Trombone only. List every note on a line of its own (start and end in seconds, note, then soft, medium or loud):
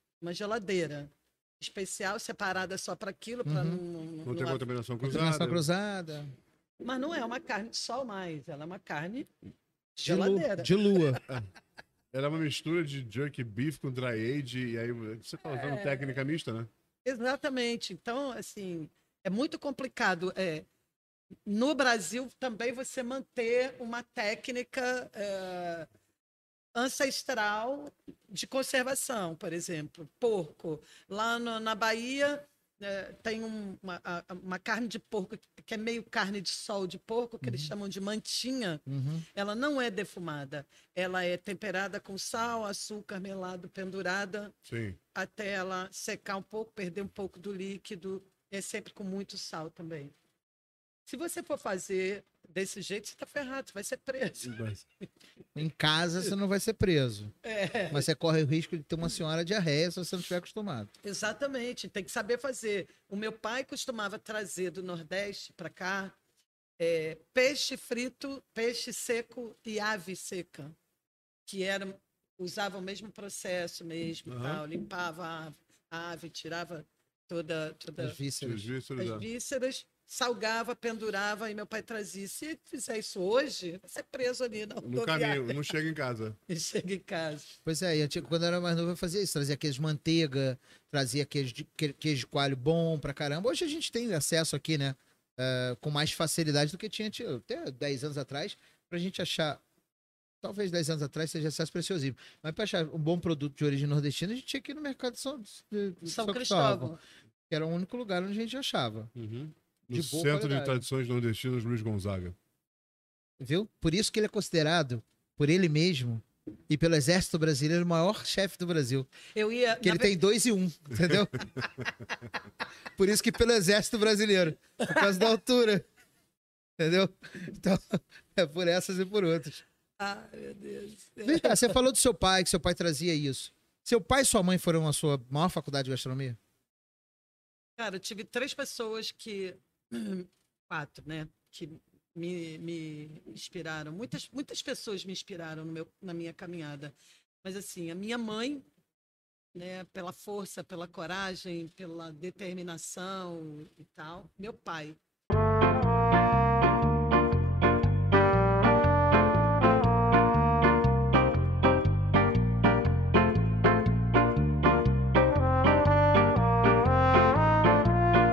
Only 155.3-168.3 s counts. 155.32 155.72 A3 medium
155.73 155.85 C4 medium
155.83 157.34 A#3 loud
158.13 158.65 G3 loud
158.63 159.60 D4 medium
159.61 159.83 C4 loud
159.82 161.33 A#3 medium
165.30 165.41 D4 medium
165.39 165.68 C4 medium
165.67 165.86 D4 medium
165.87 166.38 D4 medium
166.37 166.88 A#3 medium
166.86 167.38 C4 loud
167.36 167.67 D#4 loud
167.65 167.84 D4 loud
167.85 168.33 F4 loud